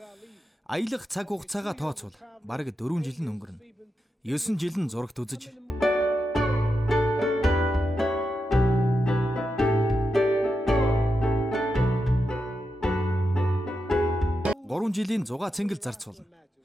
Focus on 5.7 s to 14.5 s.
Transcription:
Already playing: D4 F#4 D5
5.80 D4 F#4 A4 D5
6.35 A1 D4 F#4 A4 B4 D5
6.88 D4 F#4 A4 D5
7.19 C#4 D4 F#4 A4 D5
7.43 E2 D4 E4 G4 B4
7.74 E2
7.97 D4 E4 G4 B4 C#5
8.51 B1 D4 E4 G4 B4
9.06 D4 E4 G4 B4
9.36 D4 E4 B4
9.58 A1 D4 E4 G4 A4
9.90 A1
10.13 D4 E4 G4 A4 D5
10.44 D4 E4 A4
10.67 A1 C#4 E4 G4 A4 B4
11.21 C#4 E4 G4 A4
11.51 C#4 D4 E4 A4
11.74 B1 D4 F#4 A4 B4
12.06 B1
12.28 D4 F#4 A4 B4
12.82 F#2 D4 F#4 A4 B4
13.36 D4 F#4 A4 B4
13.67 D4 F#4 B4
13.90 E2 E4 F#4 G#4 B4
14.21 E2
14.44 G#3 E4 F#4 G#4 B4 C#5

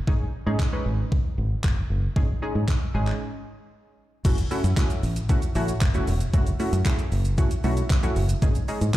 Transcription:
0.07 G#1 G#3 C#4 D#4 G#4, kick
0.46 G#2 G#3 C#4 D#4 G#4
0.59 kick, clap
0.72 G#3 C#4 D#4 B4
0.86 G#1
1.12 kick
1.38 G#1
1.64 F#1, kick, clap
1.90 F#1
2.16 G#1 G#3 C#4 D#4 G#4, kick
2.42 G#3 C#4 D#4 G#4
2.55 G#2
2.68 kick, clap
2.94 G#1 G#3 C#4 D#4 G#4
3.07 clap
4.25 F#1 A3 C#4 E4 F#4, kick, crash, shaker
4.38 closed hi-hat, shaker
4.51 A3 C#4 E4 F#4, open hi-hat, shaker
4.64 F#2, closed hi-hat, shaker
4.77 A3 C#4 E4 F#4, kick, clap, shaker
4.90 closed hi-hat, shaker
5.03 A1, open hi-hat, shaker
5.16 closed hi-hat, shaker
5.29 A3 C#4 E4 F#4, kick, shaker
5.42 closed hi-hat, shaker
5.55 A1 A3 C#4 E4 F#4, open hi-hat, shaker
5.68 closed hi-hat, shaker
5.81 F#1, kick, clap, shaker
5.94 A3 C#4 E4 F#4, closed hi-hat, shaker
6.07 E1, open hi-hat, shaker
6.21 closed hi-hat, shaker
6.33 F#1 A3 C#4 E4 F#4, kick, shaker
6.47 closed hi-hat, shaker
6.59 A3 C#4 E4 F#4, open hi-hat, shaker
6.73 F#2, closed hi-hat, shaker
6.85 A3 C#4 E4 G#4, kick, clap, shaker
6.99 closed hi-hat, shaker
7.12 F#1, open hi-hat, shaker
7.25 closed hi-hat, shaker
7.38 A3 C#4 E4 F#4, kick, shaker
7.51 closed hi-hat, shaker
7.64 B1 A3 C#4 E4 F#4, open hi-hat, shaker
7.77 closed hi-hat, shaker
7.90 A1, kick, clap, shaker
8.03 A3 C#4 E4 F#4, closed hi-hat, shaker
8.16 F#1, open hi-hat, shaker
8.29 closed hi-hat, shaker
8.42 G#1 G#3 C#4 D#4 G#4, kick, shaker
8.55 closed hi-hat, shaker
8.68 G#3 C#4 D#4 G#4, open hi-hat, shaker
8.81 G#2, closed hi-hat, shaker

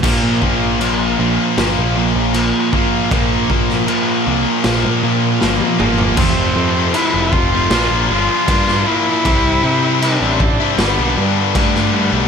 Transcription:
0.03 A#1 A#2 F3 A#3, kick, crash
0.23 A#2
0.41 A#1 A#2 F3 A#3, kick
0.80 A#2 F3 A#3, crash
1.19 A#1 A#2 F3 A#3
1.58 G1 A#2 F3 A#3, snare, crash
1.78 A#1
1.96 A#2 F3 A#3
2.15 A#1
2.34 A#2 F3 A#3, crash
2.73 A#2 F3 A#3, kick
3.11 A#2 F3 A#3, kick, crash
3.31 A#1
3.50 A#2 F3 A#3, kick
3.69 snare
3.86 A#2 F3 A#3, crash
4.25 C2 A#2 F3 A#3
4.64 A#1 A#2 F3 A#3, snare, crash
4.84 A#2
5.03 A#2 F3 A#3
5.41 G1 A#2 F3 A#3, snare
5.60 high tom
5.80 G1 A#2 F3 A#3, mid tom
5.98 floor tom
6.17 F1 F2 C3 F3 A3 C4, kick, crash
6.56 F2 C3 F3
6.74 F3 A3 C4
6.94 F2 C3 F3 A3 C4 E4, crash
7.14 F1 A3 C4
7.18 F3
7.31 F2 C3 F3 F4, muted distorted electric guitar stroke, kick
7.53 F3 A3 C4
7.71 A#1 A#2 F3 A#3, snare, crash
7.75 D4
7.90 A#1 A#3 D4
7.94 F3
8.09 G1 A#2 F3 F4
8.13 A#3 D4
8.48 G2 A#2 F3 A#3, kick, crash
8.52 D4
8.68 A#3 D4, snare
8.72 F3
8.87 A#2 F3 E4
8.91 A#3 D4
9.07 F3 A#3 D4
9.25 C2 C3 G3 C4, kick, crash
9.30 E4
9.63 C3 G3 C4
9.83 G3 C4 E4
10.02 C3 G3 C4 D4 E4, crash
10.21 A1 C4 E4
10.25 G3
10.40 C3 G3 C4, muted distorted electric guitar stroke, kick
10.60 G3 C4 E4
10.78 G1 G2 D3 G3 B3, snare, crash
10.82 B3 D4
10.99 B1 G3 B3 D4
11.16 G2 D3 G3
11.21 B3 D4
11.55 G2 D3 G3 A3, kick, crash
11.59 B3 D4
11.75 G3 B3 D4, snare
11.93 G2 D3 G3 B3
11.98 D4
12.12 B1 B3 D4
12.17 G3

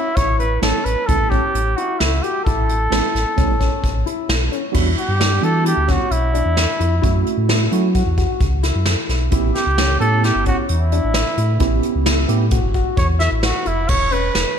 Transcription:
Already playing: E4
0.16 A1 E4 C#5, kick, closed hi-hat
0.39 B4, closed hi-hat
0.62 A1 G3 B3 C#4 E4 A4, snare, closed hi-hat
0.85 A1 B4, closed hi-hat
1.06 C#2 G3 B3 C#4 E4 A4, kick, closed hi-hat
1.20 A1
1.30 C#4 G4, kick, closed hi-hat
1.54 A1, closed hi-hat
1.77 E4 F#4, closed hi-hat
1.99 C#2 E4, snare, closed hi-hat
2.23 F#4 G4, closed hi-hat
2.45 A1 E4 A4, kick, closed hi-hat
2.69 closed hi-hat
2.90 A1 G3 B3 C#4 E4, snare, closed hi-hat
3.14 A1, snare, closed hi-hat
3.36 C#2 G3 B3 C#4 E4, kick, snare, closed hi-hat
3.49 A1
3.60 C#4, kick, snare, closed hi-hat
3.84 A1, kick, closed hi-hat
4.06 E4, closed hi-hat
4.29 B1, snare, closed hi-hat
4.52 C#4, closed hi-hat
4.72 E2 G3 B3 D4 E4 F#4, kick, crash
4.98 G4, closed hi-hat
5.08 G2
5.19 D4, snare, closed hi-hat
5.41 E3 G3 B3 D4 F#4 A4, closed hi-hat
5.65 E4 G4, closed hi-hat
5.77 D2
5.88 C#4 F#4, kick, snare, closed hi-hat
6.11 B1 E4, closed hi-hat
6.34 D4, closed hi-hat
6.45 E2
6.57 snare, closed hi-hat
6.80 F2 E4, closed hi-hat
7.02 F#2 A3 C#4 E4 F#4, kick, closed hi-hat
7.27 closed hi-hat
7.37 A2
7.49 E4, snare, closed hi-hat
7.71 F#3 A3 C#4 E4 F#4, closed hi-hat
7.95 F#4, kick, closed hi-hat
8.06 E2
8.17 F#4, kick, closed hi-hat
8.40 C#2, kick, closed hi-hat
8.63 E4, snare, closed hi-hat
8.75 F#2
8.86 snare, closed hi-hat
9.09 B1 E4, snare, closed hi-hat
9.31 A1 B3 C#4 E4 G4, kick, closed hi-hat
9.55 G4, snare, closed hi-hat
9.66 C#2
9.78 C#4, snare, closed hi-hat
10.00 A2 B3 C#4 E4 G4 A4, closed hi-hat
10.24 E4 G4, snare, closed hi-hat
10.35 G1
10.46 C#4 F#4, kick, closed hi-hat
10.69 E2 E4, closed hi-hat
10.92 D4, closed hi-hat
11.04 A1
11.14 snare, closed hi-hat
11.37 A2 E4, closed hi-hat
11.59 A1 B3 C#4 E4 G4, kick, closed hi-hat
11.83 closed hi-hat
11.95 C#2
12.06 E4, snare, closed hi-hat
12.27 A2 B3 C#4 E4 G4, closed hi-hat
12.51 F#4, kick, closed hi-hat
12.63 G1
12.74 F#4, kick, closed hi-hat
12.97 E2 C#5, kick, closed hi-hat
13.19 E4 E5, snare, closed hi-hat
13.31 A1
13.43 F#4, snare, closed hi-hat
13.65 F1 E4, closed hi-hat
13.88 E1 C#5, kick, crash
14.11 C#4 B4, closed hi-hat
14.34 E1, snare, closed hi-hat

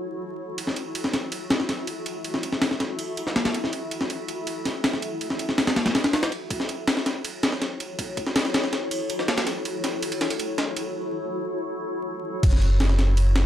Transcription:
Already playing: E4 F#4 A4 C#5
0.58 E5, ride
0.67 snare
0.76 ride
0.95 ride
1.04 snare
1.13 snare, ride
1.32 ride
1.50 snare, ride
1.60 snare
1.69 snare, ride
1.87 ride
2.06 ride
2.24 ride
2.34 snare
2.43 ride
2.52 snare
2.62 snare, ride
2.71 snare
2.80 snare, ride
2.99 ride
3.17 ride
3.27 snare
3.36 snare, ride
3.45 snare, ride
3.54 ride
3.64 snare
3.73 ride
3.91 ride
4.01 snare
4.10 ride
4.28 ride
4.47 ride
4.65 snare, ride
4.84 snare, ride
4.93 snare
5.02 ride
5.21 ride
5.30 snare
5.39 ride
5.49 snare
5.58 snare, ride
5.67 snare, ride
5.76 snare, ride
5.86 snare, ride
5.95 snare, ride
6.04 snare, ride
6.13 snare, ride
6.23 snare, ride
6.32 ride
6.50 E4 F#4 A4 C#5, kick, ride
6.60 snare
6.69 ride
6.88 snare, ride
6.97 snare
7.06 snare, ride
7.25 ride
7.43 snare, ride
7.52 snare
7.62 snare, ride
7.80 ride
7.99 kick, ride
8.17 kick, ride
8.27 snare
8.36 snare, ride
8.45 snare
8.54 snare, ride
8.64 snare
8.73 snare, ride
8.91 ride
9.10 ride
9.19 snare
9.28 snare, ride
9.38 snare, ride
9.47 snare, ride
9.65 ride
9.84 snare, ride
10.02 ride
10.12 ride
10.21 snare, ride
10.30 ride
10.40 ride
10.58 snare, ride
10.77 ride
12.43 F#1 E4 F#4 A4 C#5, kick, crash, ride
12.53 snare
12.62 ride
12.80 snare, ride
12.90 snare
12.99 snare, ride
13.17 ride
13.36 snare, ride

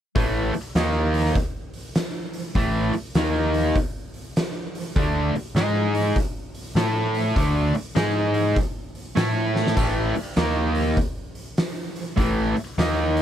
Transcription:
0.15 A1 A2 E3 A3, kick, open hi-hat
0.54 muted picked electric bass stroke, muted distorted electric guitar stroke, open hi-hat
0.75 D#2 D#3 A#3 D#4, snare, open hi-hat
1.14 open hi-hat
1.25 snare
1.35 kick, open hi-hat
1.74 open hi-hat
1.95 snare, open hi-hat
2.33 open hi-hat
2.55 A1 A2 E3 A3, kick, open hi-hat
2.93 muted picked electric bass stroke, muted distorted electric guitar stroke, open hi-hat
3.15 D#2 D#3 A#3 D#4, snare, open hi-hat
3.54 open hi-hat
3.75 kick, open hi-hat
4.14 open hi-hat
4.36 snare, open hi-hat
4.75 open hi-hat
4.96 D2 D3 A3 D4, kick, open hi-hat
5.33 muted picked electric bass stroke, muted distorted electric guitar stroke, open hi-hat
5.55 G#2 G#3 D#4 G#4, snare, open hi-hat
5.95 open hi-hat
6.16 kick, open hi-hat
6.55 open hi-hat
6.75 A2 A3 E4 A4, snare, open hi-hat
7.15 open hi-hat
7.36 D2 D3 A3 D4, kick, open hi-hat
7.74 muted picked electric bass stroke, muted distorted electric guitar stroke, open hi-hat
7.95 G#2 G#3 D#4 G#4, snare, open hi-hat
8.34 open hi-hat
8.56 kick, open hi-hat
8.95 open hi-hat
9.16 A2 A3 E4 A4, snare, open hi-hat
9.56 snare
9.67 snare
9.77 A1 A2 E3 A3, kick, open hi-hat, splash
10.15 muted distorted electric guitar stroke, muted picked electric bass stroke, open hi-hat
10.36 D#2 D#3 A#3 D#4, snare, open hi-hat
10.75 open hi-hat
10.97 kick, open hi-hat
11.35 open hi-hat
11.57 snare, open hi-hat
11.96 open hi-hat
12.17 A1 A2 E3 A3, kick, open hi-hat
12.56 muted picked electric bass stroke, muted distorted electric guitar stroke, open hi-hat
12.78 D#2 D#3 A#3 D#4, snare, open hi-hat
13.17 open hi-hat

